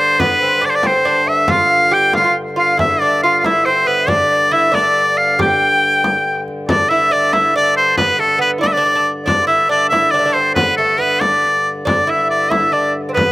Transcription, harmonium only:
0, 0, Header, 1, 2, 480
1, 0, Start_track
1, 0, Tempo, 431965
1, 213, Time_signature, 6, 3, 24, 8
1, 14798, End_track
2, 0, Start_track
2, 0, Title_t, "Harmonium"
2, 0, Program_c, 0, 20
2, 0, Note_on_c, 0, 43, 70
2, 0, Note_on_c, 0, 50, 69
2, 1641, Note_off_c, 0, 50, 0
2, 1642, Note_off_c, 0, 43, 0
2, 1658, Note_on_c, 0, 50, 73
2, 1659, Note_on_c, 0, 43, 78
2, 7433, Note_off_c, 0, 50, 0
2, 7439, Note_off_c, 0, 43, 0
2, 7449, Note_on_c, 0, 50, 69
2, 7456, Note_on_c, 0, 43, 66
2, 13153, Note_off_c, 0, 43, 0
2, 13155, Note_off_c, 0, 50, 0
2, 13170, Note_on_c, 0, 43, 72
2, 13172, Note_on_c, 0, 50, 69
2, 14798, Note_off_c, 0, 43, 0
2, 14798, Note_off_c, 0, 50, 0
2, 14798, End_track
0, 0, End_of_file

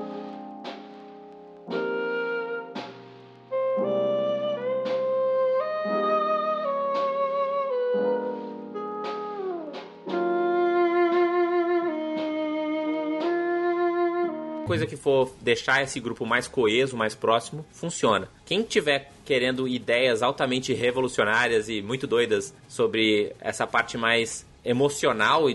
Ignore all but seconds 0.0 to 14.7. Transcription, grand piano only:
0, 0, Header, 1, 2, 480
1, 0, Start_track
1, 0, Tempo, 1054482
1, 774, Time_signature, 4, 2, 24, 8
1, 2210, Tempo, 1043478
1, 6722, End_track
2, 0, Start_track
2, 0, Title_t, "Grand piano"
2, 0, Program_c, 0, 0
2, 0, Control_c, 0, 64, 127
2, 0, Note_on_c, 0, 53, 49
2, 0, Note_on_c, 0, 56, 46
2, 0, Note_on_c, 0, 60, 44
2, 0, Note_on_c, 0, 62, 47
2, 0, Note_on_c, 0, 79, 50
2, 752, Note_off_c, 0, 53, 0
2, 758, Note_on_c, 0, 53, 39
2, 764, Note_on_c, 0, 58, 40
2, 766, Note_off_c, 0, 60, 0
2, 770, Note_off_c, 0, 56, 0
2, 773, Note_on_c, 0, 60, 42
2, 779, Note_on_c, 0, 63, 40
2, 780, Control_c, 0, 64, 0
2, 781, Note_on_c, 0, 67, 43
2, 782, Note_off_c, 0, 62, 0
2, 788, Note_off_c, 0, 79, 0
2, 847, Control_c, 0, 64, 127
2, 1712, Note_off_c, 0, 58, 0
2, 1713, Note_on_c, 0, 56, 42
2, 1718, Note_off_c, 0, 60, 0
2, 1719, Note_on_c, 0, 58, 40
2, 1724, Note_off_c, 0, 53, 0
2, 1725, Note_on_c, 0, 60, 40
2, 1729, Note_off_c, 0, 67, 0
2, 1731, Note_on_c, 0, 64, 40
2, 1734, Note_off_c, 0, 63, 0
2, 1736, Note_on_c, 0, 67, 46
2, 1737, Control_c, 0, 64, 0
2, 1806, Control_c, 0, 64, 127
2, 2658, Note_off_c, 0, 56, 0
2, 2665, Note_on_c, 0, 56, 46
2, 2678, Note_on_c, 0, 59, 43
2, 2683, Note_off_c, 0, 58, 0
2, 2687, Note_off_c, 0, 60, 0
2, 2688, Note_on_c, 0, 63, 44
2, 2690, Note_off_c, 0, 64, 0
2, 2692, Note_off_c, 0, 67, 0
2, 2696, Control_c, 0, 64, 0
2, 2703, Note_on_c, 0, 65, 41
2, 2712, Note_on_c, 0, 67, 50
2, 2768, Control_c, 0, 64, 127
2, 3619, Note_off_c, 0, 56, 0
2, 3626, Note_on_c, 0, 56, 51
2, 3632, Note_off_c, 0, 59, 0
2, 3639, Note_on_c, 0, 59, 43
2, 3649, Note_off_c, 0, 63, 0
2, 3651, Note_on_c, 0, 62, 45
2, 3655, Control_c, 0, 64, 0
2, 3656, Note_off_c, 0, 65, 0
2, 3661, Note_off_c, 0, 67, 0
2, 3664, Note_on_c, 0, 65, 46
2, 3678, Note_on_c, 0, 70, 61
2, 3745, Control_c, 0, 64, 127
2, 4595, Note_off_c, 0, 56, 0
2, 4601, Note_off_c, 0, 59, 0
2, 4604, Note_off_c, 0, 65, 0
2, 4604, Note_off_c, 0, 70, 0
2, 4604, Note_on_c, 0, 54, 42
2, 4607, Note_off_c, 0, 62, 0
2, 4607, Note_on_c, 0, 63, 36
2, 4608, Note_on_c, 0, 61, 43
2, 4611, Note_on_c, 0, 65, 38
2, 4611, Note_on_c, 0, 70, 47
2, 4612, Control_c, 0, 64, 0
2, 4699, Control_c, 0, 64, 127
2, 5871, Note_off_c, 0, 63, 0
2, 5878, Note_on_c, 0, 63, 36
2, 5879, Note_off_c, 0, 65, 0
2, 5886, Note_on_c, 0, 65, 34
2, 5887, Note_off_c, 0, 70, 0
2, 5894, Note_on_c, 0, 70, 43
2, 6521, Note_off_c, 0, 63, 0
2, 6525, Note_off_c, 0, 65, 0
2, 6526, Note_off_c, 0, 54, 0
2, 6528, Note_off_c, 0, 61, 0
2, 6529, Note_off_c, 0, 70, 0
2, 6722, End_track
0, 0, End_of_file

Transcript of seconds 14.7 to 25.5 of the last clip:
coisa que for deixar esse grupo mais coeso, mais próximo, funciona. Quem tiver querendo ideias altamente revolucionárias e muito doidas sobre essa parte mais emocional e